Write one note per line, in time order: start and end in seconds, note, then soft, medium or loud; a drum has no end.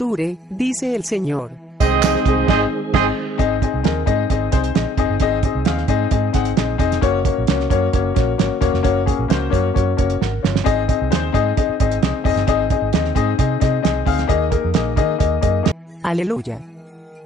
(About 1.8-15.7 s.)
1.80 2.15 C2 loud
1.80 3.38 D#3 medium
1.80 3.38 G#3 medium
1.80 2.46 C4 medium
1.80 3.38 C4 medium
1.80 1.96 C4 medium
1.80 1.96 D#4 medium
1.80 2.46 G#4 medium
1.80 3.38 G#4 medium
1.80 1.96 G#4 medium
1.80 2.46 D#5 medium
1.80 1.97 D#5 medium
1.80 kick medium
1.80 closed hi-hat medium
1.80 tambourine medium
2.03 2.19 C4 medium
2.03 2.19 D#4 medium
2.03 2.19 G#4 medium
2.03 2.19 D#5 medium
2.03 snare loud
2.03 clap medium
2.03 closed hi-hat medium
2.03 tambourine loud
2.15 snare soft
2.25 2.43 C2 medium
2.25 2.41 C4 medium
2.25 2.41 D#4 medium
2.25 2.42 G#4 medium
2.25 2.42 D#5 medium
2.25 kick loud
2.25 closed hi-hat medium
2.48 2.64 G#1 loud
2.48 2.64 C4 loud
2.48 2.60 C4 medium
2.48 2.64 D#4 loud
2.48 2.60 G#4 medium
2.48 2.64 G#4 loud
2.48 2.60 D#5 medium
2.48 2.64 D#5 loud
2.48 kick loud
2.48 snare loud
2.48 crash medium
2.93 3.09 G#1 loud
2.93 3.09 C4 medium
2.93 3.06 C4 loud
2.93 3.09 D#4 medium
2.93 3.09 G#4 medium
2.93 3.05 G#4 loud
2.93 3.05 D#5 loud
2.93 3.10 D#5 loud
2.93 kick loud
2.93 snare loud
2.93 crash medium
3.38 3.65 G#1 loud
3.38 3.54 C4 loud
3.38 3.54 D#4 medium
3.38 3.54 G#4 medium
3.38 3.54 D#5 loud
3.38 kick loud
3.38 closed hi-hat medium
3.62 3.77 C4 medium
3.62 3.77 D#4 medium
3.62 3.78 G#4 medium
3.62 3.78 D#5 medium
3.62 kick medium
3.62 closed hi-hat medium
3.74 3.82 C2 medium
3.83 4.02 D#2 medium
3.83 3.99 C4 medium
3.83 3.99 D#4 medium
3.83 4.00 G#4 medium
3.83 4.00 A#4 medium
3.83 snare medium
3.83 closed hi-hat medium
4.06 4.24 G#2 medium
4.06 4.22 C4 medium
4.06 4.22 D#4 medium
4.06 4.22 G#4 medium
4.06 4.22 D#5 loud
4.06 kick medium
4.06 closed hi-hat medium
4.30 4.47 G#1 medium
4.30 4.45 C4 medium
4.30 4.45 D#4 medium
4.30 4.45 G#4 medium
4.30 4.46 D#5 medium
4.30 kick medium
4.30 closed hi-hat medium
4.51 4.70 C2 medium
4.51 4.67 C4 medium
4.51 4.67 D#4 medium
4.51 4.68 G#4 medium
4.51 4.68 C5 medium
4.51 kick medium
4.51 snare soft
4.51 closed hi-hat medium
4.64 closed hi-hat medium
4.74 4.84 A#1 medium
4.74 4.90 C4 medium
4.74 4.90 D#4 medium
4.74 4.90 G#4 medium
4.74 4.91 D#5 medium
4.74 snare medium
4.74 closed hi-hat medium
4.97 5.06 F#1 medium
4.97 5.13 C4 loud
4.97 5.13 D#4 medium
4.97 5.13 G#4 medium
4.97 5.14 D#5 loud
4.97 kick medium
4.97 closed hi-hat medium
5.10 5.18 G1 medium
5.20 5.46 G#1 loud
5.20 5.36 C4 loud
5.20 5.36 D#4 medium
5.20 5.36 G#4 medium
5.20 5.37 D#5 loud
5.20 kick medium
5.20 closed hi-hat medium
5.43 5.59 C4 medium
5.43 5.59 D#4 medium
5.43 5.59 G#4 medium
5.43 5.59 D#5 medium
5.43 kick medium
5.43 closed hi-hat medium
5.55 5.63 C2 medium
5.65 5.84 D#2 medium
5.65 5.81 C4 medium
5.65 5.81 D#4 medium
5.65 5.81 G#4 medium
5.65 5.82 F5 medium
5.65 snare medium
5.65 closed hi-hat medium
5.78 snare soft
5.88 6.05 G#2 medium
5.88 6.04 C4 loud
5.88 6.04 D#4 medium
5.88 6.04 G#4 medium
5.88 6.04 D#5 loud
5.88 kick medium
5.88 closed hi-hat medium
6.11 6.29 G#2 medium
6.11 6.27 C4 medium
6.11 6.26 D#4 medium
6.11 6.27 G#4 medium
6.11 6.27 D#5 medium
6.11 kick medium
6.11 closed hi-hat medium
6.33 6.52 G#1 medium
6.33 6.49 C4 medium
6.33 6.49 D#4 medium
6.33 6.49 G#4 medium
6.33 6.49 F#5 medium
6.33 kick medium
6.33 snare soft
6.33 closed hi-hat medium
6.45 closed hi-hat soft
6.57 6.74 A#1 medium
6.57 6.72 C4 medium
6.57 6.72 D#4 medium
6.57 6.72 G#4 medium
6.57 6.73 D#5 medium
6.57 snare medium
6.57 closed hi-hat medium
6.78 6.97 F1 medium
6.78 6.94 C4 loud
6.78 6.94 D#4 medium
6.78 6.95 G#4 medium
6.78 6.95 D#5 loud
6.78 kick medium
6.78 closed hi-hat medium
6.92 snare soft
6.92 closed hi-hat soft
7.01 7.28 F#1 loud
7.01 7.17 A#3 loud
7.01 7.18 C#4 medium
7.01 7.18 F#4 loud
7.01 7.18 C#5 loud
7.01 kick medium
7.01 closed hi-hat medium
7.25 7.40 A#3 medium
7.25 7.40 C#4 medium
7.25 7.41 F#4 medium
7.25 7.41 C#5 medium
7.25 kick medium
7.25 closed hi-hat medium
7.38 7.46 A#1 medium
7.47 7.65 C#2 medium
7.47 7.63 A#3 medium
7.47 7.63 C#4 medium
7.47 7.64 F#4 medium
7.47 7.64 C#5 medium
7.47 snare medium
7.47 closed hi-hat medium
7.60 snare soft
7.70 7.88 F#2 medium
7.70 7.85 A#3 loud
7.70 7.86 C#4 medium
7.70 7.86 F#4 medium
7.70 7.86 C#5 loud
7.70 kick medium
7.70 closed hi-hat medium
7.93 8.11 F#1 medium
7.93 8.08 A#3 medium
7.93 8.09 C#4 medium
7.93 8.09 F#4 medium
7.93 8.09 C#5 medium
7.93 kick medium
7.93 closed hi-hat medium
8.14 8.34 A#1 medium
8.14 8.30 A#3 medium
8.14 8.31 C#4 medium
8.14 8.31 F#4 medium
8.14 8.31 C#5 medium
8.14 kick medium
8.14 snare soft
8.14 closed hi-hat medium
8.38 8.48 G#1 medium
8.38 8.54 A#3 medium
8.38 8.54 C#4 medium
8.38 8.54 F#4 medium
8.38 8.55 C#5 medium
8.38 snare medium
8.38 closed hi-hat medium
8.60 8.70 E1 medium
8.60 8.76 A#3 loud
8.60 8.76 C#4 medium
8.60 8.77 F#4 medium
8.60 8.77 C#5 loud
8.60 kick medium
8.60 closed hi-hat medium
8.73 8.82 F1 medium
8.73 snare soft
8.83 9.10 F#1 medium
8.83 8.99 A#3 loud
8.83 8.99 C#4 medium
8.83 8.99 F#4 medium
8.83 8.99 C#5 loud
8.83 kick medium
8.83 closed hi-hat medium
9.05 9.21 A#3 medium
9.05 9.21 C#4 medium
9.05 9.22 F#4 medium
9.05 9.22 G#4 medium
9.05 kick medium
9.05 closed hi-hat medium
9.19 9.27 A#1 medium
9.28 9.47 C#2 medium
9.28 9.44 A#3 medium
9.28 9.45 C#4 medium
9.28 9.45 F#4 medium
9.28 9.45 C5 medium
9.28 snare loud
9.28 closed hi-hat medium
9.50 9.70 F#2 medium
9.50 9.66 A#3 medium
9.50 9.67 C#4 medium
9.50 9.67 F#4 medium
9.50 9.67 C#5 loud
9.50 kick medium
9.50 closed hi-hat medium
9.74 9.93 F#2 medium
9.74 9.90 A#3 medium
9.74 9.90 C#4 medium
9.74 9.90 F#4 medium
9.74 9.91 C#5 medium
9.74 kick medium
9.74 closed hi-hat medium
9.97 10.16 F#1 medium
9.97 10.13 A#3 medium
9.97 10.13 C#4 medium
9.97 10.13 F#4 medium
9.97 10.13 C#5 medium
9.97 kick medium
9.97 closed hi-hat medium
10.10 closed hi-hat soft
10.21 10.38 G#1 medium
10.21 10.43 A#4 medium
10.21 10.42 F#5 medium
10.21 snare medium
10.43 10.61 G1 medium
10.43 10.86 F4 medium
10.43 10.86 C#5 medium
10.43 snare medium
10.56 snare medium
10.64 10.92 G#1 medium
10.64 10.80 C4 loud
10.64 10.80 D#4 medium
10.64 10.81 G#4 loud
10.64 10.81 D#5 loud
10.64 kick medium
10.64 closed hi-hat medium
10.88 11.04 C4 medium
10.88 11.04 D#4 medium
10.88 11.04 G#4 medium
10.88 11.04 D#5 medium
10.88 kick medium
10.88 closed hi-hat medium
11.01 11.09 C2 medium
11.10 11.29 D#2 medium
11.10 11.26 C4 medium
11.10 11.26 D#4 medium
11.10 11.27 G#4 medium
11.10 11.27 C5 medium
11.10 snare loud
11.10 closed hi-hat medium
11.32 11.51 G#2 medium
11.32 11.48 C4 loud
11.32 11.49 D#4 medium
11.32 11.49 G#4 medium
11.32 11.49 D#5 loud
11.32 kick medium
11.32 closed hi-hat medium
11.57 11.72 C4 medium
11.57 11.72 D#4 medium
11.57 11.72 G#4 medium
11.57 11.73 D#5 medium
11.57 kick medium
11.57 closed hi-hat medium
11.69 muted fingered electric bass stroke soft
11.80 11.97 G#1 medium
11.80 11.95 C4 medium
11.80 11.95 D#4 medium
11.80 11.95 G#4 medium
11.80 11.96 D#5 medium
11.80 kick medium
11.80 closed hi-hat medium
11.91 closed hi-hat soft
12.02 12.11 C2 medium
12.02 12.18 C4 medium
12.02 12.18 D#4 medium
12.02 12.18 G#4 medium
12.02 12.18 D#5 medium
12.02 snare medium
12.02 closed hi-hat medium
12.24 12.34 F#1 medium
12.24 12.40 C4 medium
12.24 12.40 D#4 medium
12.24 12.40 G#4 medium
12.24 12.41 D#5 loud
12.24 kick medium
12.24 open hi-hat medium
12.36 12.44 G1 medium
12.36 snare soft
12.36 closed hi-hat soft
12.47 12.74 G#1 loud
12.47 12.63 C4 loud
12.47 12.63 D#4 loud
12.47 12.63 G#4 loud
12.47 12.63 D#5 loud
12.47 kick medium
12.47 closed hi-hat medium
12.70 12.86 C4 medium
12.70 12.86 D#4 medium
12.70 12.86 G#4 medium
12.70 12.86 D#5 medium
12.70 kick medium
12.70 closed hi-hat medium
12.82 12.90 G#1 medium
12.93 13.10 D#2 medium
12.93 13.08 C4 medium
12.93 13.09 D#4 medium
12.93 13.09 G#4 medium
12.93 13.09 D#5 medium
12.93 snare loud
12.93 closed hi-hat medium
13.05 snare soft
13.15 13.33 G#2 medium
13.15 13.31 C4 loud
13.15 13.31 D#4 medium
13.15 13.31 G#4 medium
13.15 13.31 D#5 loud
13.15 kick medium
13.15 closed hi-hat medium
13.38 13.56 C3 medium
13.38 13.54 C4 medium
13.38 13.54 D#4 medium
13.38 13.54 G#4 medium
13.38 13.54 D#5 medium
13.38 kick medium
13.38 closed hi-hat medium
13.60 13.79 C3 medium
13.60 13.76 C4 medium
13.60 13.76 D#4 medium
13.60 13.77 G#4 medium
13.60 13.77 D#5 medium
13.60 kick medium
13.60 snare soft
13.60 closed hi-hat medium
13.82 14.01 C2 medium
13.82 13.98 C4 medium
13.82 13.98 D#4 medium
13.82 13.99 G#4 medium
13.82 13.99 D#5 medium
13.82 snare medium
13.82 closed hi-hat medium
14.05 14.24 D2 medium
14.05 14.21 C4 medium
14.05 14.22 D#4 medium
14.05 14.22 G#4 medium
14.05 14.22 F5 loud
14.05 kick medium
14.05 open hi-hat medium
14.19 snare soft
14.19 closed hi-hat soft
14.27 14.55 D#2 loud
14.27 14.44 A#3 loud
14.27 14.44 D#4 medium
14.27 14.44 G#4 loud
14.27 14.44 D#5 loud
14.27 kick medium
14.27 closed hi-hat medium
14.50 14.66 A#3 medium
14.50 14.66 D#4 medium
14.50 14.67 G#4 medium
14.50 14.67 A#4 medium
14.50 kick medium
14.50 closed hi-hat medium
14.64 14.72 F2 medium
14.74 14.99 A#1 medium
14.74 14.90 A#3 medium
14.74 14.90 D#4 medium
14.74 14.90 G#4 medium
14.74 14.90 D#5 medium
14.74 snare loud
14.74 closed hi-hat medium
14.96 15.14 D#3 loud
14.96 15.12 A#3 medium
14.96 15.12 D#4 medium
14.96 15.13 G#4 medium
14.96 15.13 D#5 loud
14.96 kick medium
14.96 closed hi-hat medium
15.18 15.37 D#2 medium
15.18 15.34 A#3 medium
15.18 15.35 D#4 medium
15.18 15.35 G#4 medium
15.18 15.35 D#5 medium
15.18 kick medium
15.18 closed hi-hat medium
15.41 15.60 F#2 medium
15.41 15.57 A#3 medium
15.41 15.57 D#4 medium
15.41 15.58 G#4 medium
15.41 15.58 D#5 medium
15.41 kick medium
15.41 closed hi-hat medium
15.63 15.72 F2 medium
15.63 15.72 A#3 medium
15.63 15.72 D#4 medium
15.63 15.72 G#4 medium
15.63 15.72 D#5 medium
15.63 snare medium
15.63 closed hi-hat medium